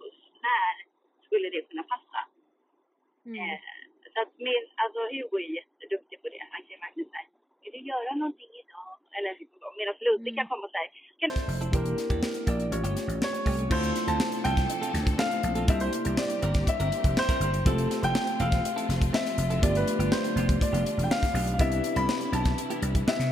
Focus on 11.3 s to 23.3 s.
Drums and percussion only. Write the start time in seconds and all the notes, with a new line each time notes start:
11.36 kick, snare, closed hi-hat
11.49 open hi-hat
11.61 closed hi-hat
11.73 kick, closed hi-hat
11.86 closed hi-hat
11.98 snare, closed hi-hat
12.10 kick, closed hi-hat
12.23 snare
12.34 closed hi-hat
12.47 kick, closed hi-hat
12.60 closed hi-hat
12.72 closed hi-hat
12.84 closed hi-hat
12.97 snare, closed hi-hat
13.09 closed hi-hat
13.22 snare
13.34 closed hi-hat
13.46 kick, open hi-hat
13.59 closed hi-hat
13.71 kick, crash
13.83 closed hi-hat
13.96 snare, closed hi-hat
14.08 closed hi-hat
14.20 snare
14.32 closed hi-hat
14.45 closed hi-hat
14.57 kick, snare, closed hi-hat
14.70 closed hi-hat
14.83 closed hi-hat
14.95 snare, closed hi-hat
15.07 kick, closed hi-hat
15.19 snare
15.31 closed hi-hat
15.43 closed hi-hat
15.55 closed hi-hat
15.68 kick, closed hi-hat
15.80 closed hi-hat
15.93 closed hi-hat
16.05 closed hi-hat
16.17 snare
16.30 closed hi-hat
16.42 closed hi-hat
16.54 kick, snare, closed hi-hat
16.67 kick, closed hi-hat
16.80 closed hi-hat
16.92 closed hi-hat
17.04 kick, closed hi-hat
17.17 snare
17.29 kick, snare, closed hi-hat
17.41 closed hi-hat
17.54 closed hi-hat
17.66 kick, closed hi-hat
17.78 closed hi-hat
17.91 snare, closed hi-hat
18.03 closed hi-hat
18.15 snare
18.27 closed hi-hat
18.40 closed hi-hat
18.52 kick, snare, closed hi-hat
18.65 closed hi-hat
18.78 closed hi-hat
18.90 snare, closed hi-hat
19.02 kick, closed hi-hat
19.14 snare
19.26 snare, closed hi-hat
19.38 closed hi-hat
19.50 closed hi-hat
19.63 kick, closed hi-hat
19.75 closed hi-hat
19.88 closed hi-hat
20.00 closed hi-hat
20.12 snare
20.25 closed hi-hat
20.37 closed hi-hat
20.49 kick, closed hi-hat
20.61 kick, closed hi-hat
20.74 closed hi-hat
20.86 closed hi-hat
20.99 closed hi-hat
21.11 snare
21.23 kick, snare, closed hi-hat
21.35 open hi-hat
21.47 closed hi-hat
21.59 kick, closed hi-hat
21.72 closed hi-hat
21.84 closed hi-hat
21.96 closed hi-hat
22.09 snare
22.21 closed hi-hat
22.33 closed hi-hat
22.45 kick, snare, closed hi-hat
22.58 closed hi-hat
22.70 closed hi-hat
22.82 closed hi-hat
22.95 kick, closed hi-hat
23.08 snare
23.20 snare, closed hi-hat